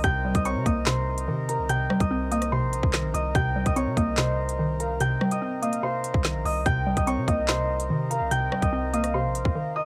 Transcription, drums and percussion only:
0.04 kick loud
0.04 closed hi-hat medium
0.35 kick medium
0.35 closed hi-hat medium
0.45 closed hi-hat medium
0.66 kick loud
0.66 closed hi-hat medium
0.86 snare loud
0.86 clap loud
1.18 closed hi-hat medium
1.49 closed hi-hat medium
1.69 closed hi-hat medium
1.90 cross-stick loud
2.00 kick medium
2.00 closed hi-hat medium
2.32 closed hi-hat medium
2.42 cross-stick medium
2.42 closed hi-hat medium
2.73 closed hi-hat medium
2.83 kick loud
2.93 snare loud
2.93 clap loud
2.93 closed hi-hat medium
3.15 closed hi-hat medium
3.35 kick loud
3.35 closed hi-hat medium
3.66 kick medium
3.66 closed hi-hat medium
3.76 closed hi-hat medium
3.97 kick loud
3.97 closed hi-hat medium
4.17 snare loud
4.17 clap loud
4.49 closed hi-hat medium
4.80 closed hi-hat medium
5.00 closed hi-hat medium
5.21 cross-stick loud
5.31 closed hi-hat medium
5.63 closed hi-hat medium
5.73 closed hi-hat medium
6.04 closed hi-hat medium
6.14 kick loud
6.24 snare loud
6.24 clap medium
6.24 closed hi-hat medium
6.46 open hi-hat medium
6.66 kick loud
6.66 closed hi-hat medium
6.97 kick medium
6.97 closed hi-hat medium
7.07 closed hi-hat medium
7.28 kick loud
7.28 closed hi-hat medium
7.48 snare loud
7.48 clap loud
7.80 closed hi-hat medium
8.11 closed hi-hat medium
8.31 closed hi-hat medium
8.52 cross-stick loud
8.62 kick medium
8.62 closed hi-hat medium
8.94 closed hi-hat medium
9.04 cross-stick medium
9.04 closed hi-hat medium
9.35 closed hi-hat medium
9.45 kick loud

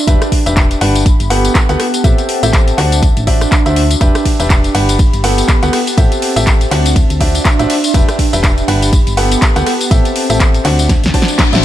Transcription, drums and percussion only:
0.07 kick loud
0.07 closed hi-hat medium
0.07 tambourine medium
0.22 cross-stick medium
0.22 closed hi-hat soft
0.22 tambourine soft
0.32 kick medium
0.32 open hi-hat loud
0.46 closed hi-hat soft
0.46 tambourine medium
0.57 kick loud
0.57 clap loud
0.57 closed hi-hat medium
0.57 tambourine medium
0.71 closed hi-hat soft
0.71 tambourine soft
0.81 open hi-hat loud
0.95 closed hi-hat soft
0.95 tambourine medium
1.06 kick loud
1.06 closed hi-hat medium
1.06 tambourine medium
1.20 closed hi-hat soft
1.20 tambourine soft
1.30 open hi-hat loud
1.45 closed hi-hat soft
1.45 tambourine medium
1.55 kick loud
1.55 clap loud
1.55 closed hi-hat medium
1.55 tambourine medium
1.69 closed hi-hat soft
1.69 tambourine soft
1.80 cross-stick medium
1.80 open hi-hat loud
1.94 closed hi-hat soft
1.94 tambourine medium
2.04 kick loud
2.04 closed hi-hat medium
2.04 tambourine medium
2.18 closed hi-hat soft
2.18 tambourine soft
2.29 open hi-hat loud
2.43 closed hi-hat soft
2.43 tambourine medium
2.53 kick loud
2.53 clap loud
2.53 closed hi-hat medium
2.53 tambourine medium
2.68 closed hi-hat soft
2.68 tambourine soft
2.78 clap soft
2.78 open hi-hat loud
2.92 closed hi-hat soft
2.92 tambourine medium
3.03 kick loud
3.03 closed hi-hat medium
3.03 tambourine medium
3.17 closed hi-hat soft
3.17 tambourine soft
3.27 kick medium
3.27 open hi-hat loud
3.41 cross-stick medium
3.41 closed hi-hat soft
3.41 tambourine medium
3.52 kick loud
3.52 clap loud
3.52 closed hi-hat medium
3.52 tambourine medium
3.66 closed hi-hat soft
3.66 tambourine soft
3.76 open hi-hat loud
3.91 closed hi-hat soft
3.91 tambourine medium
4.01 kick loud
4.01 closed hi-hat medium
4.01 tambourine medium
4.15 cross-stick medium
4.15 closed hi-hat soft
4.15 tambourine soft
4.25 kick medium
4.25 open hi-hat loud
4.25 ride medium
4.40 closed hi-hat soft
4.40 tambourine medium
4.50 kick loud
4.50 clap loud
4.50 closed hi-hat medium
4.50 tambourine medium
4.64 closed hi-hat soft
4.64 tambourine soft
4.75 open hi-hat medium
4.75 ride medium
4.89 closed hi-hat soft
4.89 tambourine medium
4.99 kick loud
4.99 closed hi-hat medium
4.99 tambourine medium
5.13 closed hi-hat soft
5.13 tambourine soft
5.24 open hi-hat loud
5.24 ride medium
5.38 closed hi-hat soft
5.38 tambourine medium
5.48 kick loud
5.48 clap loud
5.48 closed hi-hat medium
5.48 tambourine medium
5.63 closed hi-hat soft
5.63 tambourine soft
5.73 cross-stick medium
5.73 open hi-hat loud
5.73 ride medium
5.87 closed hi-hat soft
5.87 tambourine medium
5.98 kick loud
5.98 closed hi-hat medium
5.98 tambourine medium
6.12 closed hi-hat soft
6.12 tambourine soft
6.22 open hi-hat loud
6.22 ride medium
6.36 closed hi-hat soft
6.36 tambourine medium
6.47 kick loud
6.47 clap loud
6.47 closed hi-hat medium
6.47 tambourine medium
6.61 closed hi-hat soft
6.61 tambourine soft
6.71 clap soft
6.71 open hi-hat medium
6.71 ride medium
6.86 closed hi-hat soft
6.86 tambourine medium
6.96 kick loud
6.96 closed hi-hat medium
6.96 tambourine medium
7.10 closed hi-hat soft
7.10 tambourine soft
7.21 kick medium
7.21 open hi-hat loud
7.21 ride medium
7.35 closed hi-hat soft
7.35 tambourine medium
7.45 kick loud
7.45 clap loud
7.45 closed hi-hat medium
7.45 tambourine medium
7.59 closed hi-hat soft
7.59 tambourine soft
7.70 open hi-hat medium
7.70 ride medium
7.84 closed hi-hat soft
7.84 tambourine medium
7.94 kick loud
7.94 closed hi-hat medium
7.94 tambourine medium
8.09 cross-stick medium
8.09 closed hi-hat soft
8.09 tambourine soft
8.19 kick medium
8.19 open hi-hat loud
8.19 ride medium
8.33 closed hi-hat soft
8.33 tambourine medium
8.44 kick loud
8.44 clap loud
8.44 closed hi-hat medium
8.44 tambourine medium
8.58 closed hi-hat soft
8.58 tambourine soft
8.68 open hi-hat medium
8.68 ride medium
8.82 closed hi-hat soft
8.82 tambourine medium
8.93 kick loud
8.93 closed hi-hat medium
8.93 tambourine medium
9.07 closed hi-hat soft
9.07 tambourine soft
9.17 open hi-hat loud
9.17 ride medium
9.32 closed hi-hat soft
9.32 tambourine medium
9.42 kick loud
9.42 clap loud
9.42 closed hi-hat medium
9.42 tambourine medium
9.56 closed hi-hat soft
9.56 tambourine soft
9.66 cross-stick medium
9.66 open hi-hat medium
9.66 ride medium
9.81 closed hi-hat soft
9.81 tambourine medium
9.91 kick loud
9.91 closed hi-hat medium
9.91 tambourine medium
10.05 closed hi-hat soft
10.05 tambourine soft
10.16 open hi-hat loud
10.16 ride medium
10.30 closed hi-hat soft
10.30 tambourine medium
10.40 kick loud
10.40 clap loud
10.40 closed hi-hat medium
10.40 tambourine medium
10.54 closed hi-hat soft
10.54 tambourine soft
10.65 clap soft
10.65 open hi-hat medium
10.65 ride medium
10.79 closed hi-hat soft
10.79 tambourine medium
10.89 kick loud
10.89 snare medium
10.89 closed hi-hat medium
10.89 tambourine medium
11.04 snare medium
11.04 closed hi-hat soft
11.04 tambourine soft
11.14 kick medium
11.14 open hi-hat loud
11.14 ride medium
11.22 snare medium
11.28 closed hi-hat soft
11.28 tambourine medium
11.39 kick loud
11.39 snare medium
11.39 clap loud
11.39 closed hi-hat medium
11.39 tambourine medium
11.53 snare loud
11.53 closed hi-hat soft
11.53 tambourine soft

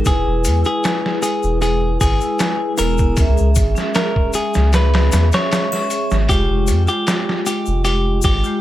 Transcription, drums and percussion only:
0.05 kick loud
0.05 open hi-hat medium
0.05 shaker medium
0.45 open hi-hat medium
0.45 shaker medium
0.65 closed hi-hat soft
0.65 shaker soft
0.84 snare loud
0.84 open hi-hat medium
0.84 shaker soft
1.06 snare soft
1.22 open hi-hat medium
1.22 shaker medium
1.43 shaker soft
1.62 open hi-hat medium
1.62 shaker soft
2.01 kick medium
2.01 open hi-hat medium
2.01 shaker medium
2.21 shaker soft
2.39 snare loud
2.39 open hi-hat medium
2.39 shaker soft
2.77 open hi-hat medium
2.77 triangle medium
2.77 shaker medium
2.98 kick medium
2.98 shaker soft
3.17 kick loud
3.17 open hi-hat medium
3.17 shaker medium
3.38 shaker soft
3.55 kick medium
3.55 open hi-hat medium
3.55 shaker loud
3.76 snare soft
3.76 shaker soft
3.95 snare loud
3.95 open hi-hat medium
3.95 shaker soft
4.16 kick medium
4.33 open hi-hat medium
4.33 shaker medium
4.54 snare medium
4.54 shaker soft
4.73 snare loud
4.73 open hi-hat medium
4.73 shaker soft
4.94 snare loud
4.94 open hi-hat medium
5.12 snare medium
5.12 open hi-hat medium
5.12 shaker medium
5.32 snare loud
5.32 open hi-hat medium
5.32 shaker soft
5.52 snare loud
5.52 open hi-hat medium
5.52 shaker medium
5.72 snare soft
5.72 triangle medium
5.90 open hi-hat medium
5.90 shaker medium
6.11 snare medium
6.11 shaker soft
6.29 kick loud
6.29 open hi-hat medium
6.29 shaker soft
6.67 open hi-hat medium
6.67 shaker medium
6.88 closed hi-hat soft
6.88 shaker soft
7.07 snare loud
7.07 open hi-hat medium
7.07 shaker soft
7.29 snare medium
7.46 open hi-hat medium
7.46 shaker medium
7.66 shaker soft
7.85 open hi-hat medium
7.85 shaker medium
8.22 kick medium
8.22 open hi-hat medium
8.22 shaker medium
8.44 shaker soft

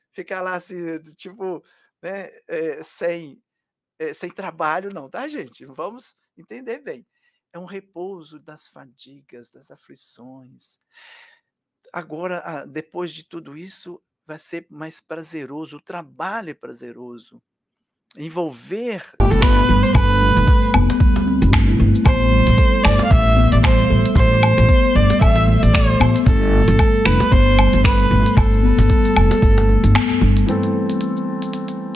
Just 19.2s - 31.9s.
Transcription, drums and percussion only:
19.31 cabasa medium
19.42 finger snap medium
19.42 kick loud
19.42 cabasa medium
19.58 cabasa soft
19.84 cabasa medium
19.94 cajon bass medium
19.94 kick loud
19.94 cabasa medium
19.94 low woodblock medium
20.11 cabasa soft
20.37 cabasa medium
20.47 kick loud
20.47 cabasa medium
20.64 cabasa soft
20.74 low woodblock medium
20.90 cajon slap medium
20.90 cabasa medium
21.00 kick loud
21.00 cabasa medium
21.16 cajon slap medium
21.16 cabasa soft
21.27 cajon slap soft
21.42 cabasa medium
21.53 finger snap medium
21.53 kick loud
21.53 cabasa medium
21.53 low woodblock medium
21.69 cabasa soft
21.95 cabasa medium
22.05 kick loud
22.05 cajon bass medium
22.05 open hi-hat medium
22.05 cabasa medium
22.05 low woodblock medium
22.21 cabasa soft
22.47 open hi-hat soft
22.47 cabasa medium
22.58 kick loud
22.58 open hi-hat soft
22.58 cabasa soft
22.74 cabasa soft
22.85 finger snap medium
22.85 low woodblock medium
22.99 cajon slap medium
22.99 open hi-hat soft
22.99 cabasa medium
23.11 kick loud
23.11 open hi-hat medium
23.11 cabasa medium
23.27 cabasa soft
23.38 cajon slap soft
23.52 open hi-hat soft
23.52 cabasa medium
23.63 finger snap medium
23.63 kick loud
23.63 open hi-hat medium
23.63 cabasa medium
23.63 low woodblock medium
23.79 open hi-hat soft
23.79 cabasa soft
24.06 open hi-hat soft
24.06 cabasa medium
24.15 cajon bass medium
24.15 kick loud
24.15 open hi-hat medium
24.15 cabasa medium
24.33 cabasa soft
24.43 low woodblock medium
24.58 open hi-hat soft
24.58 cabasa medium
24.69 kick loud
24.69 open hi-hat medium
24.69 cabasa medium
24.85 cabasa soft
25.10 cajon slap medium
25.10 open hi-hat soft
25.10 cabasa medium
25.21 kick loud
25.21 open hi-hat medium
25.21 cabasa medium
25.21 low woodblock medium
25.36 cajon slap medium
25.36 cabasa soft
25.47 cajon slap soft
25.63 open hi-hat soft
25.63 cabasa medium
25.74 finger snap medium
25.74 kick loud
25.74 open hi-hat medium
25.74 cabasa medium
25.89 open hi-hat soft
25.89 cabasa soft
26.01 low woodblock medium
26.16 open hi-hat soft
26.16 cabasa medium
26.26 cajon bass medium
26.26 kick loud
26.26 open hi-hat medium
26.26 cabasa medium
26.42 cabasa soft
26.68 open hi-hat soft
26.68 cabasa medium
26.79 kick loud
26.79 open hi-hat medium
26.79 cabasa medium
26.79 low woodblock medium
26.95 cabasa soft
27.05 finger snap medium
27.20 cajon slap medium
27.20 open hi-hat soft
27.20 cabasa medium
27.32 kick loud
27.32 open hi-hat medium
27.32 cabasa medium
27.48 cabasa soft
27.58 cajon slap soft
27.58 low woodblock medium
27.73 open hi-hat soft
27.73 cabasa medium
27.84 finger snap medium
27.84 kick loud
27.84 open hi-hat medium
27.84 cabasa medium
28.00 open hi-hat soft
28.00 cabasa soft
28.26 open hi-hat soft
28.26 cabasa medium
28.37 cajon bass medium
28.37 kick loud
28.37 open hi-hat medium
28.37 cabasa medium
28.37 low woodblock medium
28.53 cabasa soft
28.78 cajon bass medium
28.78 open hi-hat soft
28.78 cabasa medium
28.90 kick loud
28.90 open hi-hat medium
28.90 cabasa medium
29.05 open hi-hat soft
29.05 cabasa soft
29.16 low woodblock medium
29.31 cajon slap medium
29.31 open hi-hat soft
29.31 cabasa medium
29.42 kick loud
29.42 open hi-hat medium
29.42 cabasa medium
29.58 cajon slap medium
29.58 open hi-hat soft
29.58 cabasa soft
29.69 cajon slap soft
29.84 open hi-hat soft
29.84 cabasa medium
29.95 finger snap medium
29.95 open hi-hat medium
29.95 cabasa medium
29.95 low woodblock medium
30.10 cajon slap soft
30.10 open hi-hat soft
30.10 cabasa soft
30.37 open hi-hat soft
30.37 cabasa medium
30.49 open hi-hat medium
30.49 cabasa soft
30.63 open hi-hat soft
30.63 cabasa soft
30.90 open hi-hat soft
30.90 cabasa medium
31.01 open hi-hat soft
31.01 cabasa soft
31.16 cabasa soft
31.42 open hi-hat soft
31.42 cabasa medium
31.53 open hi-hat soft
31.53 cabasa soft
31.68 open hi-hat soft
31.68 cabasa soft

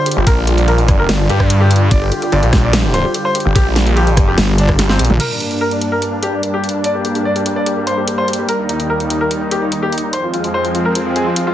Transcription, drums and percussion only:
0.06 open hi-hat medium
0.11 closed hi-hat medium
0.27 kick loud
0.27 closed hi-hat medium
0.27 ride medium
0.47 closed hi-hat soft
0.58 closed hi-hat soft
0.68 ride soft
0.78 closed hi-hat soft
0.88 kick loud
0.88 cross-stick medium
0.88 closed hi-hat soft
1.09 snare loud
1.09 closed hi-hat medium
1.09 ride medium
1.30 closed hi-hat medium
1.40 kick medium
1.40 cross-stick medium
1.50 closed hi-hat medium
1.50 ride medium
1.71 open hi-hat medium
1.76 closed hi-hat medium
1.91 kick loud
1.91 closed hi-hat medium
1.91 ride medium
2.12 closed hi-hat medium
2.22 closed hi-hat soft
2.32 ride soft
2.43 closed hi-hat soft
2.53 kick loud
2.53 cross-stick medium
2.53 snare medium
2.53 closed hi-hat medium
2.73 snare loud
2.73 closed hi-hat medium
2.73 ride medium
2.94 closed hi-hat medium
3.14 closed hi-hat medium
3.14 ride medium
3.35 open hi-hat loud
3.40 closed hi-hat medium
3.56 kick loud
3.56 closed hi-hat medium
3.56 ride medium
3.76 snare medium
3.76 closed hi-hat medium
3.87 closed hi-hat soft
3.97 ride soft
4.07 closed hi-hat soft
4.17 kick loud
4.17 cross-stick medium
4.17 closed hi-hat medium
4.38 snare loud
4.38 closed hi-hat medium
4.38 ride medium
4.58 closed hi-hat medium
4.69 kick medium
4.69 cross-stick medium
4.79 snare medium
4.79 closed hi-hat medium
4.79 ride soft
4.89 snare medium
4.99 open hi-hat loud
5.05 closed hi-hat medium
5.10 mid tom medium
5.20 closed hi-hat medium
5.20 crash medium
5.40 closed hi-hat medium
5.51 closed hi-hat soft
5.71 closed hi-hat soft
5.81 closed hi-hat soft
6.02 closed hi-hat medium
6.23 closed hi-hat medium
6.43 closed hi-hat medium
6.64 closed hi-hat soft
6.69 closed hi-hat medium
6.84 closed hi-hat medium
7.05 closed hi-hat medium
7.15 closed hi-hat soft
7.36 closed hi-hat soft
7.46 closed hi-hat medium
7.66 closed hi-hat medium
7.87 closed hi-hat medium
8.08 closed hi-hat medium
8.28 closed hi-hat soft
8.33 closed hi-hat medium
8.49 closed hi-hat medium
8.69 closed hi-hat medium
8.80 closed hi-hat soft
9.00 closed hi-hat soft
9.10 closed hi-hat medium
9.31 closed hi-hat medium
9.51 closed hi-hat soft
9.72 closed hi-hat medium
9.92 closed hi-hat soft
9.98 closed hi-hat medium
10.13 closed hi-hat medium
10.34 closed hi-hat soft
10.44 closed hi-hat soft
10.65 closed hi-hat soft
10.75 closed hi-hat soft
10.95 closed hi-hat medium
11.16 closed hi-hat soft
11.36 closed hi-hat medium

